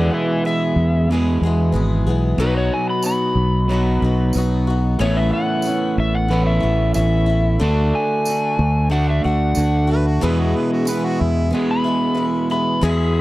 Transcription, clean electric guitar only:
0.00 1.07 E2 medium
0.00 1.07 B2 medium
0.00 1.08 E3 medium
0.00 1.08 G#3 loud
0.00 1.11 B3 loud
0.00 1.09 G#4 medium
1.09 2.38 E2 medium
1.09 2.37 B2 medium
1.09 2.39 E3 medium
1.09 2.39 G#3 medium
1.09 2.41 B3 medium
1.09 2.39 G#4 medium
2.39 3.67 B2 medium
2.39 3.68 F#3 medium
2.39 3.69 B3 medium
2.39 3.69 D#4 medium
2.39 3.69 F#4 medium
3.68 4.97 B2 medium
3.68 4.98 F#3 medium
3.68 4.98 B3 medium
3.68 4.99 D#4 medium
3.68 4.99 F#4 medium
4.99 6.28 A2 medium
4.99 6.28 E3 medium
4.99 6.29 B3 medium
4.99 6.29 C#4 medium
4.99 6.29 E4 medium
6.30 7.58 A2 medium
6.30 7.59 E3 medium
6.30 7.59 B3 medium
6.30 7.59 C#4 medium
6.30 7.60 E4 medium
7.60 8.89 D3 medium
7.60 8.89 A3 medium
7.60 8.90 D4 loud
7.60 8.91 F#4 loud
8.90 10.19 D3 medium
8.90 10.20 A3 medium
8.90 10.20 D4 medium
8.90 10.20 F#4 medium
10.21 11.50 E2 medium
10.21 11.50 B2 medium
10.21 11.51 E3 medium
10.21 11.51 G#3 medium
10.21 11.51 B3 medium
10.21 11.51 G#4 medium
11.53 12.81 E2 medium
11.53 12.82 B2 medium
11.53 12.82 E3 medium
11.53 12.82 G#3 medium
11.53 12.82 B3 medium
11.53 12.82 G#4 medium

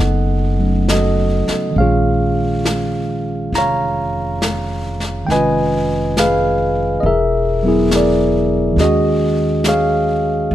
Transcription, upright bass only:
0.00 1.45 F#1 medium
1.49 muted upright bass stroke soft
1.76 3.48 A#1 medium
3.53 5.24 F1 medium
5.28 6.99 F1 medium
7.03 8.73 E1 medium
8.76 10.46 D#2 medium
10.51 10.54 A#1 medium

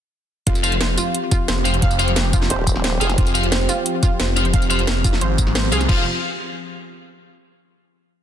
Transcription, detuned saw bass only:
0.47 0.96 F1 medium
1.48 1.81 F1 loud
1.82 2.32 F1 loud
2.33 2.49 F1 loud
3.18 3.67 F1 loud
4.20 4.52 F1 loud
4.54 5.03 F1 loud
5.04 5.20 F1 loud
5.21 5.71 G#1 medium
5.72 5.88 C2 medium
5.89 6.05 F1 loud

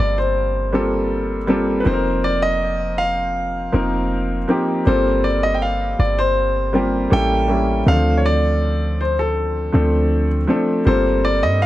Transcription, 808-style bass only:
0.00 1.82 G1 loud
1.86 3.69 F1 loud
3.74 4.46 F1 loud
4.87 5.95 G1 loud
5.99 7.07 G1 loud
7.12 7.83 A1 loud
7.86 9.70 D2 loud
9.74 10.46 D2 loud
10.86 11.44 G1 loud
11.42 11.65 G2 loud

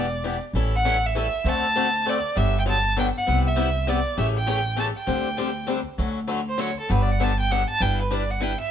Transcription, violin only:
0.00 0.39 D5 medium
0.76 1.08 F#5 loud
1.06 1.17 E5 medium
1.18 1.51 E5 medium
1.49 2.11 A5 loud
2.09 2.39 D5 medium
2.37 2.55 E5 medium
2.59 2.63 G5 medium
2.69 2.96 A5 medium
2.99 3.07 G5 medium
3.18 3.44 F#5 medium
3.47 3.90 E5 medium
3.89 4.18 D5 medium
4.19 4.27 E5 medium
4.37 4.76 G5 loud
4.80 4.88 A5 medium
4.97 5.65 G5 medium
6.49 6.62 C5 medium
6.61 6.78 C#5 medium
6.80 6.93 A4 medium
6.91 7.03 B4 medium
7.02 7.13 D5 medium
7.12 7.25 F#5 medium
7.23 7.39 A5 medium
7.40 7.53 G5 medium
7.52 7.69 F#5 medium
7.70 7.83 A5 loud
7.82 7.99 G5 medium
8.02 8.15 B4 medium
8.13 8.32 D5 medium
8.30 8.44 F#5 medium
8.43 8.60 G5 medium
8.61 8.71 E5 medium

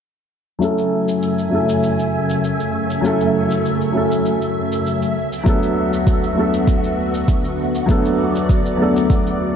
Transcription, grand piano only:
0.59 1.48 F#3 medium
0.59 1.48 A3 medium
0.59 1.49 C#4 medium
0.59 1.50 E4 medium
0.64 1.50 A4 medium
1.50 2.99 F#3 medium
1.50 3.00 A3 medium
1.50 3.00 C#4 medium
1.50 3.01 E4 medium
1.55 3.02 A4 medium
3.01 3.90 F#3 medium
3.01 3.91 A3 medium
3.01 3.91 C#4 medium
3.01 3.92 E4 medium
3.06 3.92 A4 medium
3.92 5.13 F#3 medium
3.92 5.14 A3 medium
3.92 5.14 C#4 medium
3.92 5.15 E4 medium
3.97 5.16 A4 medium
5.44 6.32 F#3 medium
5.44 6.33 A3 medium
5.44 6.34 B3 medium
5.44 6.34 D4 medium
5.49 6.35 A4 medium
6.34 7.84 F#3 medium
6.34 7.85 A3 medium
6.34 7.85 B3 medium
6.34 7.86 D4 medium
6.39 7.87 A4 medium
7.86 8.75 F#3 medium
7.86 8.75 A3 medium
7.86 8.76 B3 medium
7.86 8.77 D4 medium
7.91 8.77 A4 medium
8.77 9.55 F#3 medium
8.77 9.55 A3 medium
8.77 9.55 B3 medium
8.77 9.55 D4 medium
8.82 9.55 A4 medium

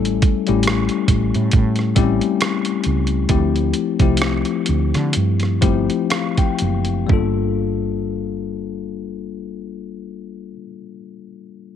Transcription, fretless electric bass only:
0.00 0.19 A1 medium
0.49 0.87 A1 medium
1.09 1.31 A1 medium
1.36 1.52 A2 medium
1.54 1.93 A2 medium
1.97 2.19 A1 medium
2.86 3.26 C#2 medium
3.30 3.71 D2 medium
4.01 4.43 C2 medium
4.69 4.92 D2 medium
4.96 5.13 D3 medium
5.16 5.59 G2 medium
5.63 5.87 G1 medium
6.62 7.07 F#1 medium
7.10 10.54 G1 medium

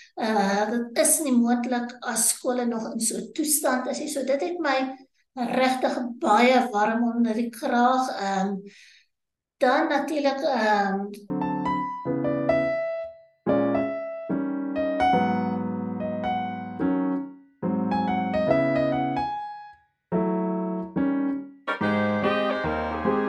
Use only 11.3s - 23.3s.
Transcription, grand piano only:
11.30 11.75 D3 medium
11.30 11.75 F#3 soft
11.30 11.75 C4 medium
11.41 11.66 A5 medium
11.65 12.04 B5 medium
12.05 12.59 C#3 soft
12.05 12.60 E3 soft
12.05 12.60 B3 medium
12.24 12.49 D5 medium
12.49 13.01 E5 medium
13.46 13.77 A#2 medium
13.46 13.78 G#3 soft
13.46 13.78 C#4 medium
13.46 13.74 D5 medium
13.75 14.26 E5 medium
14.29 15.09 D#3 soft
14.29 15.09 G3 soft
14.29 15.09 C#4 medium
14.76 15.00 D#5 medium
15.00 15.52 F#5 loud
15.13 16.76 G#2 medium
15.13 16.76 F#3 medium
15.13 16.76 B3 medium
16.00 16.25 D#5 medium
16.24 16.76 F#5 medium
16.80 17.11 D#3 medium
16.80 17.12 F#3 medium
16.80 17.12 C#4 medium
17.63 18.42 G#2 medium
17.63 18.42 F#3 soft
17.63 18.43 C4 medium
17.91 18.05 G#5 medium
18.08 18.33 F#5 medium
18.34 18.47 D#5 medium
18.47 19.12 C#3 medium
18.47 19.12 B3 medium
18.47 19.13 E4 medium
18.47 18.75 E5 medium
18.76 18.89 D#5 medium
18.92 19.17 F#5 medium
19.17 19.68 G#5 medium
20.12 20.78 F#3 medium
20.12 20.78 A3 medium
20.12 20.79 E4 medium
20.96 21.27 D#3 soft
20.96 21.27 G3 soft
20.96 21.28 C#4 medium
21.81 22.16 G#2 medium
22.23 22.50 G#3 soft
22.23 22.50 C4 soft
22.23 22.51 G4 medium
22.64 22.99 D#2 medium
23.05 23.29 G#3 medium
23.05 23.29 C4 medium
23.05 23.29 G4 medium

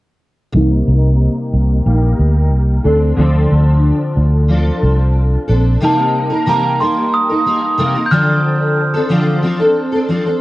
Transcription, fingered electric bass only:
0.55 0.81 C2 medium
0.88 1.27 C2 medium
1.54 1.80 C2 medium
1.86 2.12 A#1 medium
2.19 2.52 D2 medium
2.52 2.79 C2 medium
2.85 3.12 D2 medium
3.18 3.44 D2 medium
3.52 3.91 D2 medium
4.17 4.70 D2 medium
4.83 5.36 C2 medium
5.49 5.75 A#1 medium

